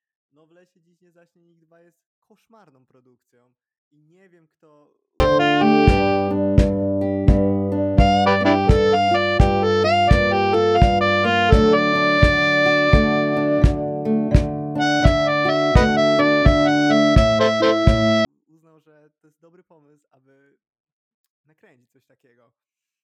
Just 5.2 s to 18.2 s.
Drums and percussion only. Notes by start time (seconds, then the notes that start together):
5.87 kick
6.58 kick
7.28 kick
7.98 kick
8.69 kick
9.40 kick
10.11 kick
10.82 kick
11.52 kick
12.23 kick
12.93 kick
13.64 kick
14.35 kick
15.05 kick
15.75 kick
16.46 kick
17.16 kick
17.87 kick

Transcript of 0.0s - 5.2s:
No w lesie dziś nie zaśnie nikt 2 jest koszmarną produkcją i nie wiem kto